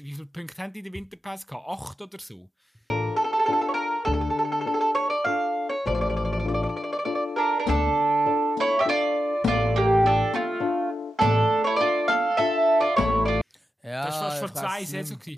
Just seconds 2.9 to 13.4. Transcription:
2.90 3.06 A1 medium
2.90 3.36 D4 soft
2.90 3.36 F4 soft
2.90 3.36 A4 soft
2.90 3.16 A#4 medium
3.16 3.23 A4 medium
3.24 3.31 A4 medium
3.33 3.38 A4 medium
3.39 3.44 A4 medium
3.46 3.95 D4 soft
3.46 3.96 F4 soft
3.46 3.51 A4 medium
3.46 3.96 A4 soft
3.53 3.60 A4 medium
3.61 3.68 A4 medium
3.68 3.73 C#5 medium
3.74 4.03 A#4 medium
4.05 4.26 D2 loud
4.05 4.64 D3 medium
4.05 4.12 A4 medium
4.13 4.20 A4 medium
4.21 4.29 A4 medium
4.30 4.37 A4 soft
4.39 4.43 A4 medium
4.45 4.51 A4 soft
4.52 4.60 A4 medium
4.61 4.66 A4 medium
4.66 5.13 D4 soft
4.66 5.14 F4 soft
4.66 5.14 A4 soft
4.66 4.73 A4 soft
4.74 4.80 A4 medium
4.81 4.90 A4 medium
4.95 5.09 C#5 loud
5.10 5.24 D5 medium
5.25 5.73 D4 soft
5.25 5.74 F4 soft
5.25 5.74 A4 soft
5.25 5.67 F5 loud
5.70 5.84 C#5 medium
5.86 6.64 A1 loud
5.86 6.44 F3 medium
5.86 5.94 D5 medium
5.95 6.00 D5 medium
6.01 6.08 D5 medium
6.10 6.15 D5 medium
6.17 6.23 D5 medium
6.25 6.31 D5 soft
6.33 6.38 D5 medium
6.40 6.46 D5 medium
6.45 6.93 D4 soft
6.45 6.94 F4 soft
6.45 6.94 A4 soft
6.45 6.53 D5 medium
6.54 6.61 D5 soft
6.63 6.68 D5 medium
6.69 6.75 D5 soft
6.77 6.82 D5 medium
6.84 6.91 D5 medium
6.93 6.98 D5 medium
6.99 7.04 D5 medium
7.05 7.54 D4 soft
7.05 7.54 F4 soft
7.05 7.55 A4 soft
7.05 7.14 D5 medium
7.15 7.23 D5 medium
7.36 7.58 D4 medium
7.36 7.58 A#4 medium
7.60 7.66 D4 soft
7.60 7.67 A#4 medium
7.66 7.87 D2 medium
7.66 8.24 D3 medium
7.66 8.53 D4 medium
7.66 8.53 A4 medium
7.66 riq medium
8.26 8.73 D4 soft
8.26 8.73 F4 soft
8.26 8.74 A4 soft
8.57 8.79 E4 medium
8.57 8.81 C#5 loud
8.57 riq soft
8.79 8.85 G4 medium
8.79 8.86 E5 medium
8.85 9.32 D4 soft
8.85 9.32 F4 soft
8.85 9.42 F4 medium
8.85 9.33 A4 soft
8.90 9.42 D5 loud
9.44 10.20 A1 loud
9.44 10.01 A3 medium
9.44 9.73 F4 medium
9.44 9.76 D5 loud
9.44 riq medium
9.76 10.02 A#3 medium
9.76 10.03 G4 medium
10.02 10.49 D4 soft
10.02 10.50 F4 soft
10.02 10.50 A4 soft
10.06 10.32 D4 medium
10.06 10.32 A4 medium
10.34 10.88 A3 medium
10.34 10.89 F4 medium
10.34 riq soft
10.60 11.08 D4 medium
10.60 11.08 F4 soft
10.60 11.08 A4 soft
11.19 11.40 A1 loud
11.19 11.77 A3 medium
11.19 11.62 D4 medium
11.19 11.61 A4 loud
11.19 riq medium
11.64 11.79 E4 medium
11.64 11.76 C#5 medium
11.76 12.27 D4 soft
11.76 12.05 D5 loud
11.81 12.07 F4 medium
11.81 12.27 F4 soft
11.81 12.27 A4 soft
12.08 12.37 A4 medium
12.08 12.39 F5 loud
12.08 riq soft
12.37 12.86 D4 medium
12.37 12.86 F4 soft
12.37 12.80 A4 medium
12.37 12.86 A4 medium
12.37 12.80 E5 loud
12.80 12.96 F4 medium
12.80 12.95 D5 medium
12.96 13.42 A1 loud
12.96 13.42 A3 medium
12.96 13.25 E4 medium
12.96 13.25 C#5 medium
12.96 riq medium
13.25 13.42 F4 medium
13.25 13.42 D5 medium

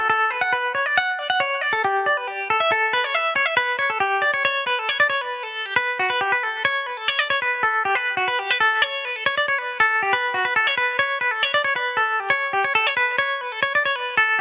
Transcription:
0.10 0.30 A4 medium
0.30 0.41 B4 medium
0.41 0.52 F#5 medium
0.53 0.74 B4 medium
0.75 0.86 C#5 medium
0.86 0.96 D5 medium
0.97 1.19 F#5 medium
1.19 1.29 D5 medium
1.30 1.40 F#5 medium
1.40 1.61 C#5 medium
1.61 1.72 D5 medium
1.73 1.83 A4 medium
1.84 2.05 G4 medium
2.06 2.17 D5 medium
2.17 2.27 B4 medium
2.27 2.49 G4 medium
2.50 2.60 A4 medium
2.60 2.70 E5 medium
2.72 2.92 A4 medium
2.93 3.04 B4 medium
3.04 3.15 C#5 medium
3.15 3.35 E5 medium
3.36 3.46 C#5 medium
3.46 3.56 E5 medium
3.57 3.78 B4 medium
3.79 3.90 C#5 medium
3.90 4.00 A4 medium
4.00 4.22 G4 medium
4.22 4.33 D5 medium
4.34 4.44 C#5 medium
4.45 4.66 C#5 medium
4.67 4.79 B4 medium
4.79 4.89 A4 medium
4.89 4.99 C#5 medium
5.00 5.09 D5 medium
5.10 5.21 C#5 medium
5.21 5.43 B4 medium
5.43 5.66 A4 medium
5.66 5.76 G4 medium
5.76 5.97 B4 medium
5.99 6.09 F#4 medium
6.10 6.20 B4 medium
6.21 6.31 G4 medium
6.32 6.43 B4 medium
6.43 6.64 A4 medium
6.65 6.86 C#5 medium
6.86 6.97 B4 medium
6.97 7.08 A4 medium
7.08 7.19 C#5 medium
7.19 7.29 D5 medium
7.30 7.40 C#5 medium
7.42 7.62 B4 medium
7.63 7.84 A4 medium
7.85 7.95 G4 medium
7.95 8.16 B4 medium
8.17 8.27 F#4 medium
8.28 8.39 B4 medium
8.39 8.51 G4 medium
8.51 8.60 B4 medium
8.60 8.82 A4 medium
8.82 9.05 C#5 medium
9.05 9.16 B4 medium
9.16 9.26 A4 medium
9.26 9.36 C#5 medium
9.38 9.47 D5 medium
9.48 9.58 C#5 medium
9.58 9.80 B4 medium
9.80 10.02 A4 medium
10.03 10.13 G4 medium
10.13 10.34 B4 medium
10.34 10.45 F#4 medium
10.45 10.56 B4 medium
10.56 10.67 A4 medium
10.67 10.77 C#5 medium
10.78 10.99 B4 medium
10.99 11.21 C#5 medium
11.21 11.31 B4 medium
11.31 11.43 A4 medium
11.43 11.54 C#5 medium
11.54 11.64 D5 medium
11.64 11.76 C#5 medium
11.76 11.98 B4 medium
11.97 12.20 A4 medium
12.20 12.31 G4 medium
12.30 12.52 C#5 medium
12.53 12.64 G4 medium
12.64 12.75 C#5 medium
12.75 12.87 A4 medium
12.87 12.96 C#5 medium
12.97 13.18 B4 medium
13.18 13.41 C#5 medium
13.41 13.52 B4 medium
13.52 13.62 A4 medium
13.63 13.73 C#5 medium
13.75 13.85 D5 medium
13.85 13.96 C#5 medium
13.96 14.17 B4 medium
14.17 14.39 A4 medium

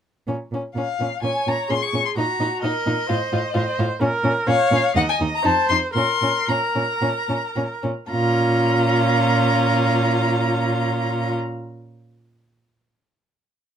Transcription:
0.27 0.35 A#2 medium
0.27 0.36 C#4 soft
0.52 0.60 A#2 soft
0.52 0.62 C#4 soft
0.75 0.83 A#2 soft
0.75 0.85 C#4 soft
0.75 1.21 F5 medium
1.00 1.08 A#2 soft
1.00 1.09 C#4 soft
1.23 1.31 A#2 soft
1.23 1.32 C#4 soft
1.23 1.70 C#5 soft
1.23 1.50 G#5 medium
1.47 1.55 A#2 soft
1.47 1.56 C#4 soft
1.47 1.72 A#5 medium
1.69 1.78 A#2 soft
1.69 1.78 C#4 soft
1.69 2.18 G#4 medium
1.69 1.84 C6 medium
1.82 2.05 C#6 medium
1.93 2.01 A#2 soft
1.93 2.02 C#4 soft
2.05 2.10 C6 medium
2.16 2.24 A#2 medium
2.16 2.26 D#4 soft
2.16 2.64 F#4 soft
2.16 2.63 A#5 medium
2.40 2.48 A#2 soft
2.40 2.48 D#4 soft
2.63 2.71 A#2 medium
2.63 2.72 D#4 medium
2.63 3.10 A#4 medium
2.63 3.76 D#5 medium
2.86 2.94 A#2 medium
2.86 2.94 D#4 soft
3.09 3.18 A2 medium
3.09 3.17 F4 medium
3.09 3.55 C5 medium
3.33 3.41 A2 medium
3.33 3.41 F4 soft
3.54 3.64 A2 medium
3.54 3.62 F4 medium
3.54 4.01 C5 medium
3.79 3.87 A2 medium
3.79 3.87 F4 medium
4.01 4.09 A#2 medium
4.01 4.09 C#4 medium
4.01 4.49 A#4 medium
4.24 4.32 A#2 medium
4.24 4.32 C#4 medium
4.47 4.55 A#2 medium
4.47 4.55 C#4 medium
4.47 4.96 C#5 medium
4.47 4.93 F5 medium
4.71 4.79 A#2 medium
4.71 4.80 C#4 medium
4.96 5.04 D#2 medium
4.96 5.04 D#4 medium
4.96 5.44 D#5 medium
4.96 5.01 F#5 medium
5.09 5.17 G#5 medium
5.21 5.29 D#2 medium
5.21 5.29 D#4 soft
5.35 5.47 A#5 medium
5.44 5.53 F2 medium
5.44 5.52 D#4 medium
5.44 5.95 C5 medium
5.44 5.68 A5 medium
5.69 5.78 F2 medium
5.69 5.79 D#4 soft
5.69 5.77 C6 medium
5.94 6.03 A#2 medium
5.94 6.05 C#4 soft
5.94 7.80 A#4 medium
5.94 6.51 C6 medium
6.22 6.30 A#2 soft
6.22 6.31 C#4 soft
6.48 6.56 A#2 medium
6.48 6.57 C#4 soft
6.48 7.84 A#5 medium
6.75 6.84 A#2 medium
6.75 6.83 C#4 soft
7.02 7.10 A#2 medium
7.02 7.10 C#4 soft
7.29 7.37 A#2 soft
7.29 7.37 C#4 soft
7.56 7.64 A#2 medium
7.56 7.64 C#4 soft
7.83 7.92 A#2 soft
7.83 7.91 C#4 soft
8.11 11.33 A#2 medium
8.11 11.33 C#4 medium
8.11 11.34 F4 medium
8.11 11.33 A#5 medium

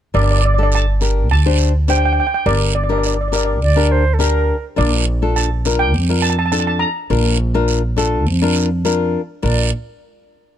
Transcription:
0.14 1.31 G1 loud
0.14 0.40 D4 medium
0.14 0.40 G4 medium
0.14 0.41 A#4 medium
0.14 0.22 D5 medium
0.14 long guiro medium
0.23 0.30 D5 medium
0.31 0.37 D5 medium
0.38 0.44 D5 medium
0.45 0.53 D5 medium
0.54 0.84 D4 medium
0.54 0.61 D5 medium
0.58 0.84 G4 medium
0.58 0.84 A4 medium
0.63 0.69 D5 medium
0.72 1.30 A5 loud
0.72 short guiro medium
1.01 1.27 D4 medium
1.01 1.27 G4 medium
1.01 1.27 A#4 medium
1.01 short guiro medium
1.30 2.19 D2 medium
1.30 1.90 A5 loud
1.30 long guiro medium
1.46 1.72 D4 medium
1.46 1.72 G4 medium
1.46 1.72 C5 medium
1.58 short guiro medium
1.88 2.23 D4 medium
1.88 2.23 G4 medium
1.88 2.23 C5 medium
1.88 1.96 G5 medium
1.88 short guiro medium
1.97 2.04 G5 medium
2.06 2.11 G5 medium
2.13 2.19 G5 medium
2.20 2.26 G5 medium
2.27 2.33 G5 medium
2.34 2.41 G5 medium
2.46 3.62 G1 loud
2.46 2.72 D4 medium
2.46 2.72 G4 medium
2.46 2.72 A#4 medium
2.46 2.74 D5 medium
2.46 long guiro medium
2.75 2.82 D5 medium
2.84 2.91 D5 soft
2.89 3.16 D4 medium
2.89 3.16 G4 medium
2.89 3.16 A#4 medium
2.89 2.97 D5 medium
2.98 3.05 D5 medium
3.04 3.13 D5 medium
3.04 short guiro medium
3.14 3.20 D5 soft
3.21 3.27 D5 medium
3.28 3.59 D4 medium
3.28 3.35 D5 soft
3.32 3.59 G4 medium
3.32 3.59 A#4 medium
3.32 3.43 D5 medium
3.32 short guiro medium
3.45 3.52 D5 medium
3.62 4.50 D2 medium
3.62 3.93 D5 loud
3.62 long guiro medium
3.76 4.03 D4 medium
3.76 4.03 G4 medium
3.76 4.03 A#4 loud
3.92 4.15 C5 loud
4.14 4.22 A4 medium
4.19 4.55 D4 medium
4.19 4.55 G4 medium
4.19 4.55 A#4 loud
4.19 4.65 A#4 medium
4.19 short guiro medium
4.76 5.94 A#1 loud
4.76 5.04 D4 medium
4.76 5.04 F4 medium
4.76 5.04 A#4 medium
4.76 5.32 D5 medium
4.76 long guiro medium
5.22 5.48 D4 medium
5.22 5.48 F4 medium
5.22 5.49 A4 medium
5.36 5.82 A5 medium
5.36 short guiro medium
5.65 5.92 D4 medium
5.65 5.92 F4 medium
5.65 5.92 A#4 medium
5.65 short guiro medium
5.79 6.24 G5 loud
5.94 6.83 F2 medium
5.94 long guiro medium
6.09 6.36 D4 medium
6.09 6.36 F4 medium
6.09 6.36 A#4 medium
6.22 6.29 A5 loud
6.22 short guiro medium
6.30 6.38 A5 medium
6.39 6.44 A5 medium
6.46 6.51 A5 medium
6.52 6.87 D4 medium
6.52 6.88 F4 medium
6.52 6.88 A4 medium
6.52 6.58 A5 medium
6.52 short guiro medium
6.60 6.66 A5 medium
6.67 6.76 A5 medium
6.79 8.80 A#5 loud
7.10 8.26 A#1 loud
7.10 7.37 D4 medium
7.10 7.37 F4 medium
7.10 7.37 A#4 medium
7.10 long guiro medium
7.54 7.81 D4 medium
7.54 7.81 F4 medium
7.54 7.81 A#4 medium
7.68 short guiro medium
7.96 8.24 D4 medium
7.96 8.24 F4 medium
7.96 8.24 A4 loud
7.96 short guiro medium
8.26 9.15 F2 medium
8.26 long guiro medium
8.42 8.68 D4 medium
8.42 8.68 F4 medium
8.42 8.68 A#4 loud
8.56 short guiro medium
8.85 9.20 D4 medium
8.85 9.20 F4 medium
8.85 9.20 A#4 loud
8.85 short guiro medium
9.42 9.70 A#1 medium
9.42 9.70 D4 medium
9.42 9.70 F4 medium
9.42 9.70 A#4 medium
9.42 9.70 D5 medium
9.42 long guiro medium

